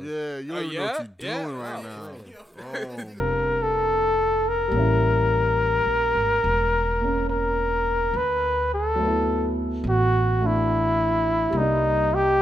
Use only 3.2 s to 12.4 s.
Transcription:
Already playing: F1 G3 C4 D4 F4 A#4
3.63 A4
4.49 A#4
4.68 A1 G3 A#3
4.76 C#4 E4
5.85 A#1
6.15 G#1
6.44 E1
7.01 A#3 C#4
7.30 A#4
8.14 D2 B4
8.74 A4
8.95 F#3 A3
9.03 B3 E4
9.84 A1
9.89 F#4
10.41 A3 D4
10.46 E4
11.50 C2 G3 A#3
11.57 D#4 D5
12.14 G4

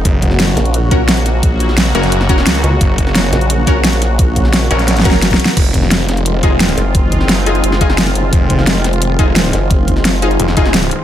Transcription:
0.05 F#1 C#3 F#3 A#3 F#4, kick, closed hi-hat
0.22 kick, closed hi-hat
0.31 snare
0.40 snare, closed hi-hat
0.57 A#1, snare, closed hi-hat
0.65 closed hi-hat
0.74 closed hi-hat
0.91 C#4 F#4 A#4, kick, closed hi-hat
1.09 snare, closed hi-hat
1.17 closed hi-hat
1.26 snare, closed hi-hat
1.43 kick, closed hi-hat
1.60 closed hi-hat
1.69 snare
1.78 snare, closed hi-hat
1.95 F#1 C#4 F#4 A#4, closed hi-hat
2.03 snare, closed hi-hat
2.12 closed hi-hat
2.21 snare
2.29 C#4 F#4 A#4, kick, closed hi-hat
2.38 snare
2.46 C#2, snare, closed hi-hat
2.55 closed hi-hat
2.64 C#2, closed hi-hat
2.81 F#1, kick, closed hi-hat
2.98 kick, closed hi-hat
3.07 snare
3.15 snare, closed hi-hat
3.33 A#1, snare, closed hi-hat
3.41 closed hi-hat
3.50 closed hi-hat
3.67 C#4 F#4 A#4, kick, closed hi-hat
3.84 snare, closed hi-hat
3.93 closed hi-hat
4.02 snare, closed hi-hat
4.19 kick, closed hi-hat
4.36 kick, closed hi-hat
4.45 snare
4.53 snare, closed hi-hat
4.71 A#1 C#4 F#4 A#4, closed hi-hat
4.79 snare, closed hi-hat
4.88 snare, closed hi-hat
4.97 snare, closed hi-hat
5.05 F#1 C#4 F#4 A#4, kick, closed hi-hat
5.11 snare
5.22 snare, closed hi-hat
5.31 kick, snare, closed hi-hat
5.40 closed hi-hat
5.45 snare
5.57 F1 D#3 G#3 C4 F4, kick, closed hi-hat, crash
5.74 kick, closed hi-hat
5.83 snare
5.91 snare, closed hi-hat
6.09 snare, closed hi-hat
6.17 closed hi-hat
6.26 closed hi-hat
6.43 F1 D#4 F4 G#4, kick, closed hi-hat
6.60 snare, closed hi-hat
6.69 closed hi-hat
6.78 F#1, snare, closed hi-hat
6.95 kick, closed hi-hat
7.12 kick, closed hi-hat
7.21 snare
7.29 snare, closed hi-hat
7.46 D#4 F4 G#4, closed hi-hat
7.55 closed hi-hat
7.64 F#1, closed hi-hat
7.72 snare
7.81 D#4 F4 G#4, kick, closed hi-hat
7.90 snare
7.98 snare, closed hi-hat
8.07 closed hi-hat
8.15 F#1, closed hi-hat
8.33 F1, kick, closed hi-hat
8.50 kick, closed hi-hat
8.59 snare
8.67 snare, closed hi-hat
8.84 snare, closed hi-hat
8.93 closed hi-hat
9.02 closed hi-hat
9.19 F1 D#4 F4 G#4, kick, closed hi-hat
9.36 snare, closed hi-hat
9.45 closed hi-hat
9.53 F#1, snare, closed hi-hat
9.71 kick, closed hi-hat
9.88 kick, closed hi-hat
9.96 snare
10.05 snare, closed hi-hat
10.22 D#4 F4 G#4, closed hi-hat
10.31 closed hi-hat
10.40 F1, closed hi-hat
10.48 snare
10.57 D#4 F4 G#4, kick, closed hi-hat
10.65 snare
10.74 snare, closed hi-hat
10.83 closed hi-hat
10.91 closed hi-hat

